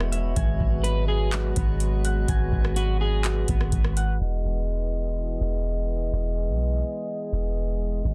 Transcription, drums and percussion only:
0.00 cross-stick loud
0.13 closed hi-hat medium
0.36 kick loud
0.36 closed hi-hat medium
0.60 kick medium
0.84 closed hi-hat medium
1.32 clap loud
1.32 closed hi-hat medium
1.56 kick medium
1.56 closed hi-hat medium
1.80 closed hi-hat medium
2.05 closed hi-hat medium
2.28 kick loud
2.28 closed hi-hat medium
2.52 kick medium
2.65 cross-stick loud
2.76 closed hi-hat medium
3.24 clap loud
3.24 closed hi-hat medium
3.48 kick medium
3.48 closed hi-hat medium
3.61 cross-stick loud
3.72 kick medium
3.72 closed hi-hat medium
3.85 cross-stick loud
3.97 closed hi-hat medium

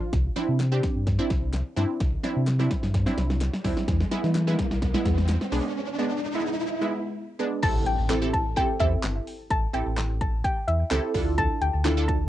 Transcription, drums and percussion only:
0.13 kick loud
0.13 snare medium
0.13 closed hi-hat medium
0.36 snare medium
0.36 closed hi-hat medium
0.60 snare medium
0.60 clap loud
0.60 closed hi-hat medium
0.83 kick loud
0.83 snare medium
0.83 closed hi-hat medium
1.07 kick medium
1.07 snare medium
1.07 closed hi-hat medium
1.30 kick loud
1.30 snare loud
1.30 closed hi-hat medium
1.53 snare medium
1.53 clap medium
1.53 closed hi-hat loud
1.77 snare loud
1.77 closed hi-hat medium
2.00 kick loud
2.00 snare loud
2.00 closed hi-hat loud
2.24 snare loud
2.24 closed hi-hat medium
2.47 snare medium
2.47 clap loud
2.47 closed hi-hat medium
2.60 snare loud
2.71 kick medium
2.71 snare loud
2.71 closed hi-hat medium
2.83 snare loud
2.94 kick medium
2.94 snare loud
2.94 closed hi-hat medium
3.06 snare loud
3.18 snare loud
3.18 closed hi-hat medium
3.30 snare loud
3.41 snare loud
3.41 clap medium
3.41 closed hi-hat loud
3.54 snare loud
3.65 kick loud
3.65 snare loud
3.65 open hi-hat medium
3.77 snare loud
3.88 kick loud
3.88 snare loud
3.88 closed hi-hat loud
4.00 snare loud
4.11 snare loud
4.11 closed hi-hat medium
4.24 snare loud
4.35 snare loud
4.35 clap medium
4.35 closed hi-hat medium
4.47 snare loud
4.59 kick loud
4.59 snare loud
4.59 closed hi-hat medium
4.71 snare loud
4.82 kick loud
4.82 snare loud
4.82 closed hi-hat medium
4.94 snare loud
5.05 kick loud
5.05 snare loud
5.05 closed hi-hat medium
5.18 snare loud
5.28 snare loud
5.28 clap medium
5.28 closed hi-hat loud
5.41 snare loud
5.52 open hi-hat medium
7.63 kick loud
7.63 closed hi-hat loud
7.63 crash loud
7.86 closed hi-hat medium
8.10 snare medium
8.10 clap loud
8.10 closed hi-hat medium
8.34 kick loud
8.34 closed hi-hat medium
8.57 kick loud
8.57 closed hi-hat medium
8.80 kick loud
8.80 closed hi-hat medium
9.03 snare loud
9.03 clap loud
9.03 clap medium
9.03 closed hi-hat loud
9.27 open hi-hat medium
9.51 kick loud
9.51 closed hi-hat loud
9.74 closed hi-hat medium
9.97 snare loud
9.97 clap loud
9.97 closed hi-hat medium
10.21 kick loud
10.21 closed hi-hat medium
10.44 kick medium
10.44 closed hi-hat medium
10.68 closed hi-hat medium
10.91 snare loud
10.91 clap loud
10.91 clap medium
10.91 closed hi-hat loud
11.15 kick loud
11.15 open hi-hat medium
11.38 kick loud
11.38 closed hi-hat loud
11.62 closed hi-hat medium
11.85 snare loud
11.85 clap loud
11.85 closed hi-hat medium
12.09 kick loud
12.09 closed hi-hat medium

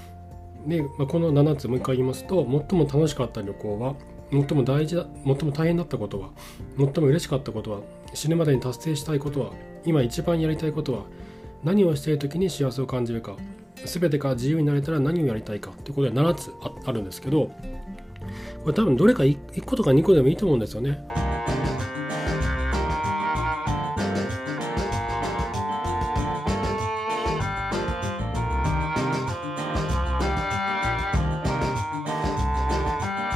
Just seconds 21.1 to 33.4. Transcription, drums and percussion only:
21.15 kick medium
21.15 closed hi-hat medium
21.15 shekere medium
21.31 shekere soft
21.47 kick medium
21.47 snare medium
21.47 closed hi-hat soft
21.47 shekere medium
21.64 kick medium
21.64 snare medium
21.64 closed hi-hat medium
21.64 shekere soft
21.78 snare soft
21.78 closed hi-hat medium
21.78 shekere medium
21.95 shekere soft
22.10 open hi-hat medium
22.10 shekere medium
22.26 kick medium
22.26 snare medium
22.26 closed hi-hat medium
22.26 shekere soft
22.41 snare soft
22.41 closed hi-hat medium
22.41 shekere medium
22.58 shekere soft
22.72 snare medium
22.72 closed hi-hat soft
22.72 shekere medium
22.90 kick medium
22.90 snare soft
22.90 closed hi-hat medium
22.90 shekere soft
23.04 closed hi-hat medium
23.04 shekere medium
23.20 shekere soft
23.35 closed hi-hat medium
23.35 shekere medium
23.51 shekere soft
23.67 kick medium
23.67 closed hi-hat medium
23.67 shekere medium
23.84 shekere soft
23.97 snare medium
23.97 closed hi-hat medium
23.97 shekere medium
24.15 snare medium
24.15 closed hi-hat medium
24.15 shekere soft
24.29 closed hi-hat medium
24.29 shekere medium
24.46 snare soft
24.46 shekere soft
24.61 closed hi-hat medium
24.61 shekere medium
24.77 kick medium
24.77 snare medium
24.77 closed hi-hat medium
24.77 shekere soft
24.92 closed hi-hat medium
24.92 shekere medium
25.08 snare soft
25.08 shekere soft
25.23 snare medium
25.23 closed hi-hat medium
25.23 shekere medium
25.38 kick medium
25.38 snare soft
25.38 closed hi-hat soft
25.38 shekere soft
25.53 closed hi-hat medium
25.53 shekere medium
25.71 shekere soft
25.84 closed hi-hat medium
25.84 shekere medium
26.01 kick medium
26.01 closed hi-hat soft
26.01 shekere soft
26.15 kick medium
26.15 closed hi-hat medium
26.15 shekere medium
26.34 shekere soft
26.47 kick medium
26.47 snare medium
26.47 closed hi-hat soft
26.47 shekere medium
26.63 kick medium
26.63 snare medium
26.63 closed hi-hat medium
26.63 shekere soft
26.78 closed hi-hat medium
26.78 shekere medium
26.96 shekere soft
27.09 open hi-hat medium
27.09 shekere medium
27.25 kick medium
27.25 snare medium
27.25 closed hi-hat soft
27.25 shekere soft
27.40 closed hi-hat medium
27.40 shekere medium
27.56 shekere soft
27.72 snare medium
27.72 closed hi-hat soft
27.72 shekere medium
27.88 kick medium
27.88 closed hi-hat soft
27.88 shekere soft
28.02 closed hi-hat medium
28.02 shekere medium
28.19 shekere soft
28.35 closed hi-hat soft
28.35 shekere medium
28.50 shekere soft
28.65 kick medium
28.65 closed hi-hat medium
28.65 shekere medium
28.81 shekere soft
28.96 snare medium
28.96 closed hi-hat medium
28.96 shekere medium
29.12 snare medium
29.12 closed hi-hat medium
29.12 shekere soft
29.27 snare soft
29.27 closed hi-hat medium
29.27 shekere medium
29.42 shekere soft
29.57 closed hi-hat soft
29.57 shekere medium
29.74 kick medium
29.74 snare medium
29.74 closed hi-hat medium
29.74 shekere soft
29.89 snare soft
29.89 closed hi-hat medium
29.89 shekere medium
30.06 shekere soft
30.20 snare medium
30.20 closed hi-hat medium
30.20 shekere medium
30.36 kick medium
30.36 snare soft
30.36 closed hi-hat soft
30.36 shekere soft
30.51 closed hi-hat medium
30.51 shekere medium
30.67 shekere soft
30.82 closed hi-hat medium
30.82 shekere medium
30.98 kick medium
30.98 closed hi-hat medium
30.98 shekere soft
31.13 kick medium
31.13 snare soft
31.13 closed hi-hat medium
31.13 shekere medium
31.30 shekere soft
31.45 kick medium
31.45 snare medium
31.45 closed hi-hat medium
31.45 shekere medium
31.61 kick medium
31.61 snare medium
31.61 closed hi-hat medium
31.61 shekere soft
31.75 closed hi-hat medium
31.75 shekere medium
31.93 shekere soft
32.06 open hi-hat medium
32.06 shekere medium
32.21 kick medium
32.21 snare medium
32.21 closed hi-hat medium
32.21 shekere soft
32.37 closed hi-hat medium
32.37 shekere medium
32.54 snare soft
32.54 shekere soft
32.69 snare medium
32.69 closed hi-hat soft
32.69 shekere medium
32.85 kick medium
32.85 snare soft
32.85 closed hi-hat soft
32.85 shekere soft
33.00 closed hi-hat medium
33.00 shekere medium
33.17 shekere soft
33.30 closed hi-hat medium
33.30 shekere medium

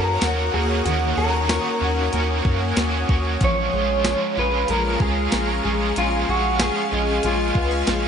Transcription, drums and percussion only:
0.21 snare loud
0.21 closed hi-hat medium
0.21 tambourine medium
0.86 closed hi-hat medium
1.49 snare loud
1.49 closed hi-hat medium
1.49 tambourine medium
2.13 closed hi-hat medium
2.45 kick loud
2.76 snare medium
2.76 closed hi-hat medium
2.76 tambourine medium
3.09 kick loud
3.41 kick loud
3.41 closed hi-hat medium
4.05 snare loud
4.05 closed hi-hat medium
4.05 tambourine medium
4.68 closed hi-hat medium
5.00 kick loud
5.32 snare medium
5.32 closed hi-hat medium
5.32 tambourine medium
5.96 closed hi-hat medium
6.60 snare loud
6.60 closed hi-hat medium
6.60 tambourine medium
7.23 closed hi-hat medium
7.55 kick medium
7.87 snare medium
7.87 closed hi-hat medium
7.87 tambourine medium

